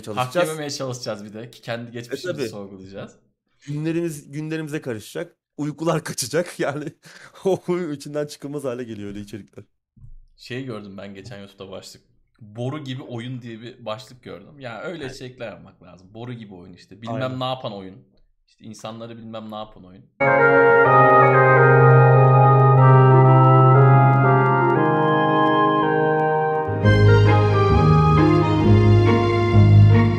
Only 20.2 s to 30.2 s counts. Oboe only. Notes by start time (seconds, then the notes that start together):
Already playing: F5
20.37 F5
20.85 D#5
21.33 D#5
22.77 E5
23.24 E5
23.74 F5
24.75 G#5
25.83 G5